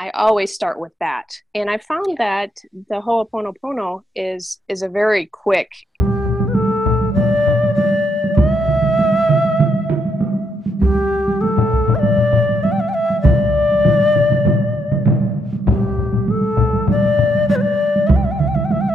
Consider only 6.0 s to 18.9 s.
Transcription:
Already playing: shakuhachi G4
6.25 taiko low-mid
6.40 taiko low-mid, taiko high
6.48 shakuhachi B4
6.54 shakuhachi A4, taiko high
6.86 taiko, taiko low-mid
7.01 taiko high
7.14 shakuhachi D5, taiko low-mid, taiko high
7.47 taiko low-mid
7.63 taiko high
7.74 shakuhachi D5, taiko high
8.24 taiko high
8.35 shakuhachi E5, taiko, taiko mid, taiko high
8.68 taiko mid
8.82 taiko mid, taiko high
8.99 taiko high
9.29 taiko mid
9.45 taiko high
9.59 taiko mid, taiko high
9.90 taiko mid
10.05 taiko high
10.21 taiko high
10.66 taiko high
10.81 shakuhachi G4, taiko, taiko high
11.28 taiko high
11.41 shakuhachi A4, taiko high
11.58 taiko low-mid
11.73 taiko
11.88 taiko low-mid, taiko high
11.95 shakuhachi D5 E5
12.03 taiko low-mid, taiko high
12.18 taiko low-mid
12.33 taiko low-mid
12.49 taiko high
12.63 shakuhachi E5, taiko high
12.72 shakuhachi G5
12.80 shakuhachi E5
12.89 shakuhachi G5
12.94 shakuhachi E5
13.10 taiko high
13.21 shakuhachi D5, taiko, taiko low-mid, taiko mid
13.26 taiko high
13.72 taiko high
13.85 taiko low-mid, taiko mid, taiko high
14.15 taiko low-mid, taiko mid
14.30 taiko low-mid, taiko mid, taiko high
14.45 taiko low-mid, taiko mid, taiko high
14.91 taiko low-mid, taiko mid, taiko high
15.06 taiko low-mid, taiko mid, taiko high
15.23 taiko high
15.53 taiko high
15.67 shakuhachi G4, taiko, taiko low-mid, taiko high
15.98 taiko low-mid
16.13 taiko low-mid, taiko high
16.28 shakuhachi A4, taiko high
16.57 taiko, taiko low-mid
16.73 taiko high
16.88 shakuhachi D5, taiko low-mid, taiko high
17.19 taiko low-mid
17.35 taiko high
17.49 shakuhachi D5, taiko high
17.55 shakuhachi B4
17.61 shakuhachi D5
17.96 taiko high
18.07 shakuhachi E5, taiko, taiko mid
18.11 taiko high
18.16 shakuhachi G5
18.24 shakuhachi E5
18.31 shakuhachi G5
18.39 shakuhachi E5, taiko mid
18.48 shakuhachi G5
18.55 shakuhachi E5, taiko mid, taiko high
18.65 shakuhachi G5
18.71 shakuhachi E5, taiko high
18.81 shakuhachi G5
18.89 shakuhachi E5

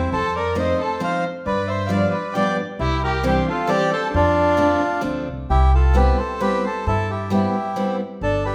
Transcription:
Already playing: bandoneon E4
0.12 upright bass F2, bandoneon A4 C5, violin A4
0.36 bandoneon A#4 D5, violin A#4
0.55 steel-string acoustic guitar F3 A3 C4 D#4, bandoneon C5, violin C5
0.59 bandoneon D#5
0.81 bandoneon A4 C5, violin A4
1.00 steel-string acoustic guitar F3 A3 C4 D#4, violin C5, bandoneon C5 F5
1.46 upright bass G2, violin B4, bandoneon B4 D5
1.68 violin C5, bandoneon C5 E5
1.86 steel-string acoustic guitar F3 G3 B3 D4, violin D5, bandoneon D5 F5
2.10 violin B4, bandoneon B4 D5
2.34 steel-string acoustic guitar F3 G3 B3 D4, violin D5, bandoneon D5 G5
2.79 upright bass C2, bandoneon E4 G4, violin E4
3.04 bandoneon G4 A#4, violin G4
3.24 steel-string acoustic guitar E3 G3 C4 D4, violin G4, bandoneon G4 C5
3.48 violin F4, bandoneon F4 A4
3.67 steel-string acoustic guitar E3 G3 C4 D4, bandoneon G4 D5, violin G4
3.92 violin A4, bandoneon A4 C5
4.12 upright bass F2, violin D4, bandoneon D4 F4
4.57 steel-string acoustic guitar F3 A3 C4 D4
5.01 upright bass D2, steel-string acoustic guitar F3 A3 C4 D4
5.28 upright bass C2
5.50 upright bass C2, bandoneon E4 G4
5.75 bandoneon F4 A4
5.94 steel-string acoustic guitar G3 B3 C4 E4, bandoneon G4 B4
6.18 bandoneon A4 C5
6.41 steel-string acoustic guitar G3 B3 C4 E4, bandoneon G4 B4
6.64 bandoneon A4 C5
6.87 upright bass G2, bandoneon E4 A4
7.10 bandoneon E4 G4
7.30 steel-string acoustic guitar G3 B3 C4 E4, bandoneon E4 G4
7.76 steel-string acoustic guitar G3 B3 C4 E4
8.21 upright bass G1, bandoneon D4 A4
8.45 bandoneon G4 B4

